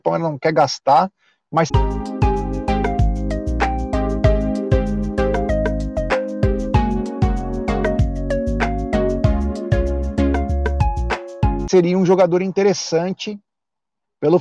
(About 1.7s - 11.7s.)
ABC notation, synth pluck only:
X:1
M:4/4
L:1/16
Q:1/4=96
K:Ab
V:1 name="Synth pluck"
b z2 a z2 g f z2 e z g z e z | e z2 c z2 c f e z2 e c z c z | a z2 _g z2 f e z2 d z f z e z | e z2 d z2 d f z2 a z3 a z |]